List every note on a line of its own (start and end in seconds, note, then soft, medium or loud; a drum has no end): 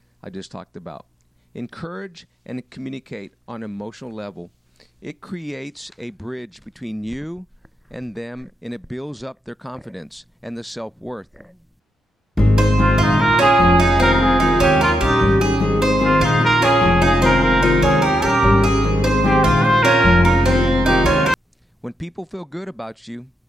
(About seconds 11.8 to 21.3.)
12.37 12.94 G#1 medium
12.37 12.57 D#3 medium
12.37 12.57 G#3 medium
12.37 12.58 C4 medium
12.37 12.58 D#4 medium
12.37 12.56 G#4 medium
12.58 12.78 C4 soft
12.58 12.78 D#4 soft
12.58 12.77 G#4 soft
12.58 12.97 C5 medium
12.78 13.17 D#3 medium
12.78 13.18 G#3 medium
12.78 13.18 C4 medium
12.78 13.18 D#4 medium
12.78 13.04 F4 medium
12.78 13.18 G#4 medium
12.98 13.55 A#1 medium
12.98 13.37 F4 medium
13.03 13.22 D#4 medium
13.18 13.40 A#4 medium
13.18 muted nylon-string guitar stroke medium
13.38 13.58 G#3 soft
13.38 13.78 C#4 medium
13.38 13.58 C#4 soft
13.38 13.58 F4 soft
13.38 13.78 G#4 medium
13.58 14.54 F1 medium
13.58 13.78 F3 medium
13.58 13.78 G#3 medium
13.58 13.79 C#4 medium
13.58 13.77 F4 medium
13.78 13.99 G#3 soft
13.78 13.99 C#4 soft
13.78 13.99 D#4 medium
13.78 13.98 F4 soft
13.78 13.99 G#4 medium
13.99 14.19 C3 medium
13.99 14.19 D#3 medium
13.99 14.19 G#3 medium
13.99 14.39 C4 medium
13.99 14.19 C4 medium
13.99 14.18 F4 medium
13.99 14.13 A#4 medium
14.14 14.23 A#4 medium
14.20 14.40 G#3 soft
14.20 14.39 C4 soft
14.20 14.39 F4 soft
14.20 14.61 G#4 medium
14.40 14.79 C3 medium
14.40 14.79 D#3 medium
14.40 14.80 G#3 medium
14.40 14.80 C4 medium
14.40 14.59 D#4 medium
14.40 14.80 F4 medium
14.60 14.98 D#2 medium
14.60 14.80 C#4 medium
14.60 14.80 G4 medium
14.80 14.91 F4 medium
14.80 15.00 A#4 medium
14.80 muted nylon-string guitar stroke soft
15.00 15.19 A#1 medium
15.00 15.19 G3 soft
15.00 15.20 C#4 soft
15.00 15.39 D#4 medium
15.00 15.19 G4 soft
15.00 15.40 G4 medium
15.19 16.16 G#1 medium
15.19 15.39 D#3 medium
15.19 15.40 G3 medium
15.19 15.40 C#4 medium
15.19 15.39 G4 medium
15.40 15.60 G3 soft
15.40 15.60 C#4 soft
15.40 15.60 G4 soft
15.40 15.80 G#4 medium
15.60 15.80 D#3 medium
15.60 15.80 G#3 medium
15.60 15.80 C4 medium
15.60 15.80 D#4 medium
15.60 15.78 G#4 medium
15.80 15.99 C4 soft
15.80 16.00 D#4 soft
15.80 16.00 G#4 soft
15.80 16.21 C5 medium
15.99 16.40 D#3 medium
15.99 16.40 G#3 medium
15.99 16.40 C4 medium
15.99 16.40 D#4 medium
15.99 16.41 G#4 medium
16.05 16.26 F4 medium
16.20 16.77 A#1 medium
16.20 16.60 F4 medium
16.25 16.43 D#4 medium
16.40 muted nylon-string guitar stroke medium
16.44 16.66 A#4 medium
16.61 16.81 G#3 soft
16.61 16.81 C#4 soft
16.61 17.01 C#4 medium
16.61 16.81 F4 soft
16.61 17.03 G#4 medium
16.81 17.77 F1 medium
16.81 17.01 F3 medium
16.81 17.01 G#3 medium
16.81 17.01 C#4 medium
16.81 17.00 F4 medium
17.01 17.21 G#3 soft
17.01 17.21 C#4 soft
17.01 17.21 D#4 medium
17.01 17.21 F4 soft
17.06 17.14 G#4 medium
17.21 17.41 C3 medium
17.21 17.41 D#3 medium
17.21 17.41 G#3 medium
17.21 17.61 C4 medium
17.21 17.42 C4 medium
17.21 17.40 F4 medium
17.21 17.42 A#4 medium
17.41 17.61 G#3 soft
17.41 17.62 C4 soft
17.41 17.61 F4 soft
17.41 17.81 A#4 medium
17.61 18.01 C3 medium
17.61 18.01 D#3 medium
17.61 18.02 G#3 medium
17.61 18.02 C4 medium
17.61 17.82 D#4 medium
17.61 18.02 F4 medium
17.82 18.20 D#2 medium
17.82 18.02 C#4 medium
17.82 18.05 G#4 medium
18.02 18.26 G4 medium
18.02 18.22 A#4 medium
18.02 muted nylon-string guitar stroke soft
18.22 18.42 A#1 medium
18.22 18.42 G3 soft
18.22 18.42 C#4 soft
18.22 18.62 G4 medium
18.22 18.42 G4 soft
18.22 18.64 A#4 medium
18.42 19.38 G#1 medium
18.42 18.62 D#3 medium
18.42 18.63 G3 medium
18.42 18.62 C#4 medium
18.42 18.61 G4 medium
18.62 18.83 G3 soft
18.62 18.83 C#4 soft
18.62 18.82 G4 soft
18.62 19.03 G#4 medium
18.83 19.03 D#3 medium
18.83 19.03 G#3 medium
18.83 19.03 C4 medium
18.83 19.04 D#4 medium
18.83 19.02 G#4 medium
19.04 19.23 C4 soft
19.04 19.24 D#4 soft
19.04 19.23 G#4 soft
19.04 19.43 C5 medium
19.23 19.63 D#3 medium
19.23 19.63 G#3 medium
19.23 19.64 C4 medium
19.23 19.64 D#4 medium
19.23 19.45 G4 medium
19.23 19.64 G#4 medium
19.44 20.01 A#1 medium
19.44 19.65 F4 medium
19.44 19.83 F4 medium
19.63 19.84 C5 loud
19.63 muted nylon-string guitar stroke medium
19.83 20.04 G#3 soft
19.83 20.24 C#4 medium
19.83 20.04 C#4 soft
19.83 20.04 F4 soft
19.83 20.24 A#4 medium
20.04 20.99 F1 medium
20.04 20.24 F3 medium
20.04 20.24 G#3 medium
20.04 20.24 C#4 medium
20.04 20.22 F4 medium
20.24 20.45 G#3 soft
20.24 20.44 C#4 soft
20.24 20.44 D#4 medium
20.24 20.44 F4 soft
20.24 20.43 A#4 medium
20.45 20.64 C3 medium
20.45 20.64 D#3 medium
20.45 20.65 G#3 medium
20.45 20.84 C4 medium
20.45 20.65 C4 medium
20.45 20.64 F4 medium
20.65 20.85 G#3 soft
20.65 20.85 C4 soft
20.65 20.84 F4 soft
20.85 21.25 C3 medium
20.85 21.25 D#3 medium
20.85 21.25 G#3 medium
20.85 21.26 C4 medium
20.85 21.05 D#4 medium
20.85 21.26 F4 medium
20.85 21.05 G4 medium
21.04 21.34 D#2 medium
21.04 21.25 C#4 medium
21.04 21.27 F4 medium
21.26 21.34 A#4 medium
21.26 21.34 C5 medium
21.26 muted nylon-string guitar stroke medium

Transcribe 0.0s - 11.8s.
I just talked about. Encourage and communicate on emotional level. It creates a bridge between you and them, and it builds up their confidence and the self worth.